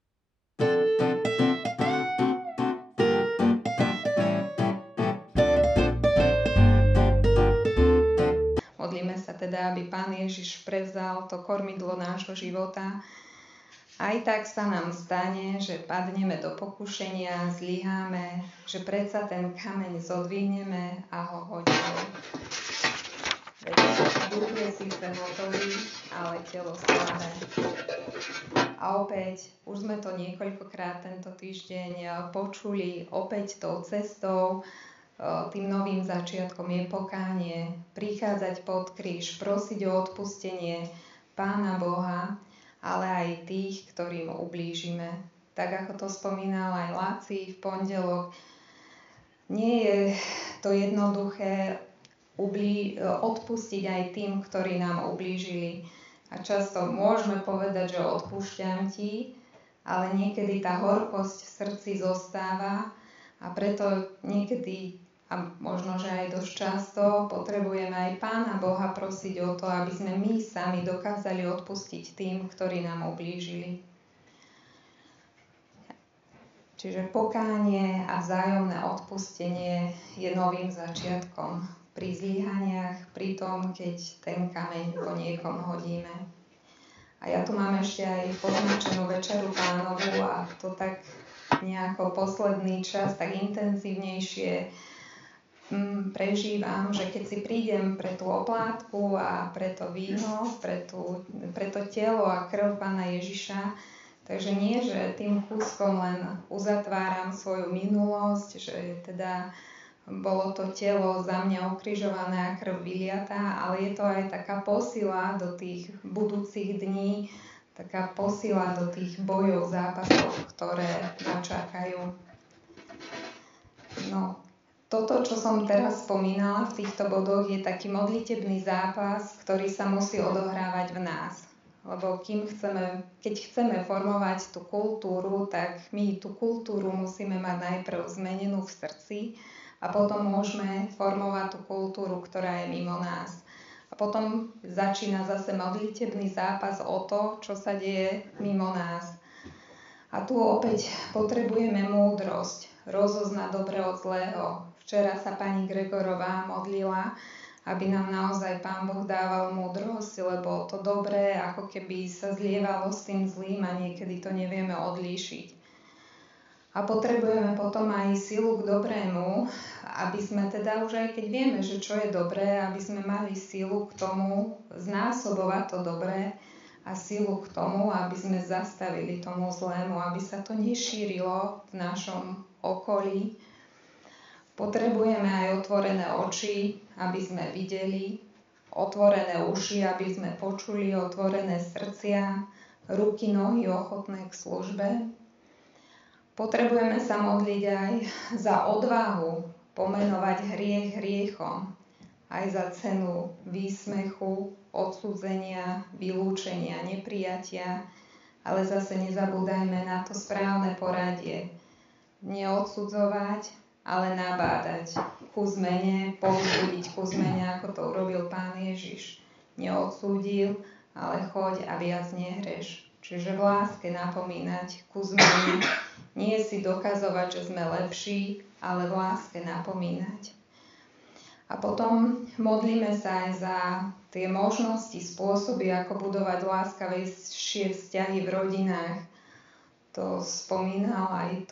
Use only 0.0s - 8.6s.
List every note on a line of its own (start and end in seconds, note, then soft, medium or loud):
0.59 0.80 D3 medium
0.59 0.81 F3 medium
0.59 0.81 C4 medium
0.59 0.81 D4 medium
0.59 0.81 A4 medium
0.59 1.24 A4 medium
0.99 1.10 D3 medium
0.99 1.10 F3 medium
0.99 1.11 C4 medium
0.99 1.11 D4 medium
0.99 1.11 A4 medium
1.25 1.65 E5 medium
1.38 1.50 D3 medium
1.38 1.50 F3 medium
1.38 1.50 C4 medium
1.38 1.50 D4 medium
1.38 1.50 A4 medium
1.65 1.70 F5 medium
1.78 2.00 D3 medium
1.78 2.00 A3 medium
1.78 2.00 C4 medium
1.78 2.00 F#4 medium
1.78 2.01 A4 medium
1.78 2.51 F#5 medium
2.18 2.30 D3 medium
2.18 2.30 A3 medium
2.18 2.30 C4 medium
2.18 2.30 F#4 medium
2.18 2.30 A4 medium
2.51 2.80 E5 medium
2.58 2.69 D3 medium
2.58 2.69 A3 medium
2.58 2.70 C4 medium
2.58 2.70 F#4 medium
2.58 2.70 A4 medium
2.98 3.19 G2 medium
2.98 3.19 D3 medium
2.98 3.20 F3 medium
2.98 3.20 A#3 medium
2.98 3.20 D4 medium
2.98 3.20 G4 medium
2.98 3.36 A#4 medium
3.39 3.50 G2 medium
3.39 3.50 D3 medium
3.39 3.50 F3 medium
3.39 3.50 A#3 medium
3.39 3.50 D4 medium
3.39 3.50 G4 medium
3.65 3.78 F5 medium
3.77 3.89 G2 medium
3.77 3.89 D3 medium
3.77 3.89 F3 medium
3.77 3.89 A#3 medium
3.77 3.89 D4 medium
3.77 3.90 G4 medium
3.77 4.02 E5 medium
4.05 4.20 D5 medium
4.16 4.38 A2 medium
4.16 4.38 E3 medium
4.16 4.39 G3 medium
4.16 4.39 C#4 medium
4.16 4.39 E4 medium
4.16 4.39 A4 medium
4.16 5.23 C#5 medium
4.58 4.69 A2 medium
4.58 4.69 E3 medium
4.58 4.69 G3 medium
4.58 4.69 C#4 medium
4.58 4.69 E4 medium
4.58 4.69 A4 medium
4.97 5.08 A2 medium
4.97 5.09 E3 medium
4.97 5.09 G3 medium
4.97 5.09 C#4 medium
4.97 5.09 E4 medium
4.97 5.09 A4 medium
5.35 5.68 D2 medium
5.35 5.58 D3 medium
5.35 5.58 F3 medium
5.35 5.58 C4 medium
5.35 5.58 D4 medium
5.35 5.58 A4 medium
5.35 5.56 D5 medium
5.56 5.62 E5 medium
5.63 5.78 F5 medium
5.76 6.10 A#1 medium
5.76 5.87 D3 medium
5.76 5.87 F3 medium
5.76 5.88 C4 medium
5.76 5.88 D4 medium
5.76 5.88 A4 medium
5.76 5.85 C5 medium
6.03 6.18 D5 medium
6.16 6.50 A1 medium
6.16 6.27 D3 medium
6.16 6.28 F3 medium
6.16 6.28 C4 medium
6.16 6.28 D4 medium
6.16 6.28 A4 medium
6.20 6.43 C5 medium
6.45 7.19 C5 medium
6.56 7.51 G1 medium
6.56 6.77 D3 medium
6.56 6.77 F3 medium
6.56 6.77 A#3 medium
6.56 6.78 D4 medium
6.56 6.78 G4 medium
6.95 7.07 D3 medium
6.95 7.07 F3 medium
6.95 7.07 A#3 medium
6.95 7.07 D4 medium
6.95 7.07 G4 medium
7.24 7.63 A#4 medium
7.36 7.47 D3 medium
7.36 7.47 F3 medium
7.36 7.47 A#3 medium
7.36 7.47 D4 medium
7.36 7.47 G4 medium
7.65 8.38 A4 medium
7.76 8.60 D2 medium
7.76 7.97 D3 medium
7.76 7.97 F3 medium
7.76 7.97 C4 medium
7.76 7.98 D4 medium
7.76 7.98 A4 medium
8.17 8.27 D3 medium
8.17 8.28 F3 medium
8.17 8.28 C4 medium
8.17 8.28 D4 medium
8.17 8.28 A4 medium
8.56 8.60 F3 medium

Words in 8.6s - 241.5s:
modlíme sa teda, aby Pán Ježiš prevzal to kormidlo nášho života, aj tak sa nám stane, že padneme do pokušenia, zlyháme, že predsa ten kameň zodvihneme a ho hodíme. Veď duch je hotový, ale telo slabé. A opäť, už sme to niekoľkokrát tento týždeň eh, počuli, opäť tou cestou, eh, tým novým začiatkom je pokánie, prichádzať pod kríž, prosiť o odpustenie Pána Boha, ale aj tých, ktorým ublížime. Tak ako to spomínal aj Laci v pondelok, nie je to jednoduché ublí, odpustiť aj tým, ktorí nám ublížili. A často môžeme povedať, že odpúšťam ti, ale niekedy tá horkosť v srdci zostáva a preto niekedy a možno, že aj dosť často potrebujeme aj Pána Boha prosiť o to, aby sme my sami dokázali odpustiť tým, ktorí nám ublížili. Čiže pokánie a vzájomné odpustenie je novým začiatkom pri zlyhaniach, pri tom, keď ten kameň po niekom hodíme. A ja tu mám ešte aj poznačenú večeru pánovu a to tak nejako posledný čas tak intenzívnejšie mm, prežívam, že keď si prídem pre tú oplátku a pre to víno, pre, tú, pre to telo a krv pána Ježiša, takže nie, že tým kúskom len uzatváram svoju minulosť, že teda bolo to telo za mňa ukrižované a krv vyliatá, ale je to aj taká posila do tých budúcich dní, taká posila do tých bojov, zápasov, ktoré ma čakajú. No, toto, čo som teraz spomínala v týchto bodoch, je taký modlitebný zápas, ktorý sa musí odohrávať v nás. Lebo kým chceme, keď chceme formovať tú kultúru, tak my tú kultúru musíme mať najprv zmenenú v srdci, a potom môžeme formovať tú kultúru, ktorá je mimo nás. A potom začína zase modlitebný zápas o to, čo sa deje mimo nás. A tu opäť potrebujeme múdrosť, rozoznať dobre od zlého. Včera sa pani Gregorová modlila, aby nám naozaj Pán Boh dával múdrosť, lebo to dobré ako keby sa zlievalo s tým zlým a niekedy to nevieme odlíšiť. A potrebujeme potom aj silu k dobrému, aby sme teda už aj keď vieme, že čo je dobré, aby sme mali silu k tomu znásobovať to dobré a silu k tomu, aby sme zastavili tomu zlému, aby sa to nešírilo v našom okolí. Potrebujeme aj otvorené oči, aby sme videli, otvorené uši, aby sme počuli, otvorené srdcia, ruky, nohy ochotné k službe, Potrebujeme sa modliť aj za odvahu pomenovať hriech hriechom, aj za cenu výsmechu, odsudzenia, vylúčenia, neprijatia, ale zase nezabúdajme na to správne poradie. Neodsudzovať, ale nabádať ku zmene, povzbudiť ku zmene, ako to urobil Pán Ježiš. Neodsúdil, ale choď a viac nehreš. Čiže v láske napomínať ku zmene. Nie si dokazovať, že sme lepší, ale v láske napomínať. A potom modlíme sa aj za tie možnosti, spôsoby, ako budovať láskavejšie vzťahy v rodinách. To spomínal aj